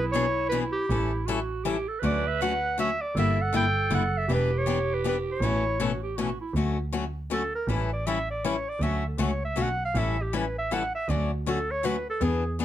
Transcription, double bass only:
Already playing: B1
0.89 A1
2.02 D2
3.15 G1
3.54 G1
3.91 F#1
4.29 E1
5.41 A1
6.54 D2
7.67 A1
8.79 D2
9.18 C#2
9.56 B1
9.94 A1
11.08 D2
12.21 E2

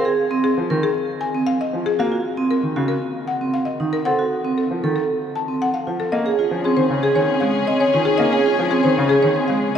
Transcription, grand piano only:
0.58 F3
0.71 D#3
1.73 F3
1.99 A#3
2.63 D#3
2.76 C#3
3.80 D#3
4.06 C4
4.71 F3
4.84 D#3
5.87 F3
6.13 A#3
6.51 F3
6.77 D#3
6.90 C#3
7.16 D#3
7.42 G#3
7.94 D#3
8.20 A#3
8.59 F3
8.85 D#3
8.98 C#3
9.24 D#3
9.49 G#3

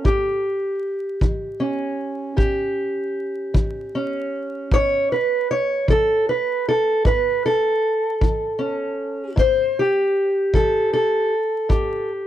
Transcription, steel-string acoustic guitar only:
Already playing: A4
0.04 A2 G4
1.22 E3
1.60 C#4
2.36 A2 G4
3.54 E3
3.95 C#4
4.72 A2 C#5
5.12 B4
5.51 C#5
5.88 E3 A4
6.29 B4
6.69 A4
7.05 A2 B4
7.46 A4
8.21 E3
8.59 C#4
9.36 A2 C5
9.79 G4
10.53 E3 A4
10.93 A4
11.69 A2 G4

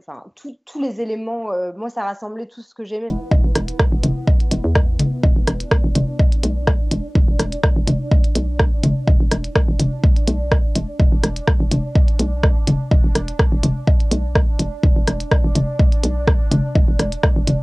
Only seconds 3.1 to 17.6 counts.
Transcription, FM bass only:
3.31 E1
3.44 E1
3.56 E1
3.92 E1
4.03 E1
4.51 E1
4.64 E2
4.99 E1
5.23 E1
5.36 E1
5.47 E1
5.84 E1
5.95 E1
6.44 B1
6.80 D1
6.91 E1
7.15 E1
7.28 E1
7.39 E1
7.76 E1
7.87 E1
8.35 B1
8.72 D1
8.84 E1
9.07 E1
9.20 E1
9.31 E1
9.68 E1
9.80 E1
10.27 B1
10.64 D1
10.76 E1
10.99 E1
11.12 E1
11.23 E1
11.60 E1
11.71 E1
12.19 B1
12.56 D1
12.67 E1
12.91 E1
13.04 E1
13.15 E1
13.52 E1
13.63 E1
14.11 B1
14.48 D1
14.59 E1
14.83 E1
14.96 E1
15.08 E1
15.44 E1
15.55 E1
16.04 B1
16.40 D1
16.51 E1
16.75 E1
16.88 E1
16.99 E1
17.36 E1
17.47 E1

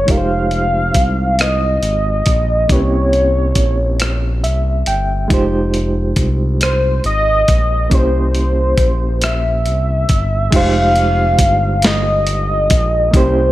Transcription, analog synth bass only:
0.08 F1
0.95 C2
1.83 G#1
2.27 A#1
2.70 C2
3.56 A#1
4.43 C2
4.87 G1
5.30 F1
6.17 C2
7.05 G#1
7.49 A#1
7.92 C2
8.78 A#1
9.66 C2
10.10 G1
10.53 F1
11.39 G1
12.71 A#1
13.14 C2

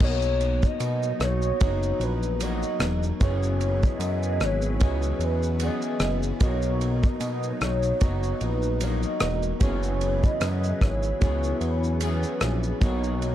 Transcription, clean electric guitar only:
0.00 B2 F#3 A#3 D#4
0.04 F#4
1.60 F#3 D#4 F#4
2.42 F#3 A#3 D#4 F#4
3.20 F#2 C#3 E3 B3 C#4
3.24 G#4
4.81 E3 B3 C#4 G#4
5.61 E3 B3 C#4 G#4
6.40 B2 F#3 A#3 D#4 F#4
8.01 F#3 D#4 F#4
8.81 F#3 A#3 D#4 F#4
9.60 F#2 C#3 E3 B3 C#4
9.64 G#4
11.21 E3 B3 C#4 G#4
12.01 E3 B3 C#4 G#4
12.82 B2 F#3 A#3 D#4 F#4

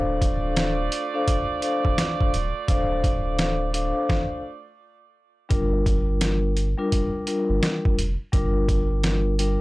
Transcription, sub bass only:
Already playing: D1
1.85 D1
2.33 D1
2.68 D1
5.51 G1
7.49 G1
7.98 F1
8.33 G1

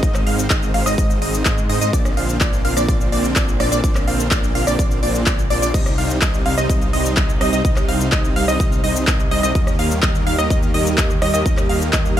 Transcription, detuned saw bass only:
0.03 G#1
0.27 G#1
0.50 G#1
0.74 G#1
0.86 G#1
0.98 G#1
1.22 G#1
1.46 G#2
1.69 G#2
1.81 G#2
1.93 A#1
2.17 A#1
2.41 A#1
2.65 A#1
2.77 A#1
2.88 A#1
3.12 A#1
3.36 A#1
3.60 A#1
3.72 A#1
3.84 A#1
4.08 A#1
4.31 A#1
4.55 A#1
4.67 A#1
4.79 A#1
5.03 A#1
5.27 A#1
5.50 A#1
5.62 A#1
5.74 C2
5.98 C2
6.22 C2
6.46 C2
6.58 C2
6.69 C2
6.93 C2
7.17 C2
7.41 C2
7.53 C2
7.65 C2
7.89 C2
8.12 C2
8.36 C2
8.48 C2
8.60 C2
8.84 C2
9.08 C2
9.31 C2
9.43 C2
9.55 D#2
9.79 D#2
10.03 D#2
10.27 D#2
10.38 D#2
10.50 D#2
10.74 D#2
10.98 D#2
11.22 D#2
11.34 D#2
11.46 D#2
11.69 D#2
11.93 D#2

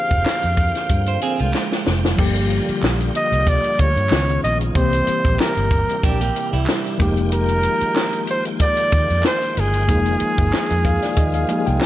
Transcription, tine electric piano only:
Already playing: D4 G4 G#4 C5
2.16 D3 F3 G3 A#3 G4
4.11 D#3 G#3 B3 C#4 F4
4.73 D3 G3 A#3 C4 G4
4.80 E3
6.98 F3 G#3 A#3 D#4 G4
9.87 F3 G#3 A#3 D#4 G#4
10.85 F5
11.03 D5
11.18 D#5
11.35 F5
11.48 F3 G#3 A#3 D#4 G4 G#5
11.57 G#4
11.66 G5
11.82 G#5

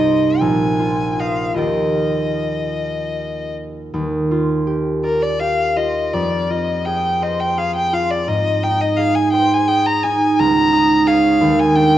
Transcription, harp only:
Already playing: C2 D#4
0.00 C5 D5
0.41 A#1
0.79 F4
1.19 C5 D#5
1.54 D#2 F4 G4 A#4 D5
3.94 D#2
4.31 F4
4.67 G4
5.04 D5
5.41 G4
5.77 F4
6.13 F2
6.50 F4
6.87 G#4
7.22 C5
7.57 G#4
7.93 F4
8.27 G#2
8.63 D#4
8.99 G#4
9.33 C5
9.68 G#4
10.04 D#4
10.39 C#2
10.73 D#4
11.07 G#4 C#5
11.41 D#2
11.75 D4

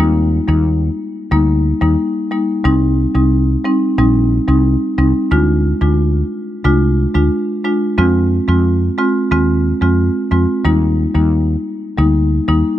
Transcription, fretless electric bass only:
0.00 D#2
0.48 D#2
1.32 D2
1.82 D#2
2.65 C2
3.15 C2
3.98 A#1
4.48 C2
4.98 C2
5.32 D2
5.81 D2
6.65 C2
7.15 D2
7.98 F2
8.48 F2
9.32 D#2
9.82 F2
10.32 F2
10.65 D#2
11.15 D#2
11.98 D2
12.48 D#2

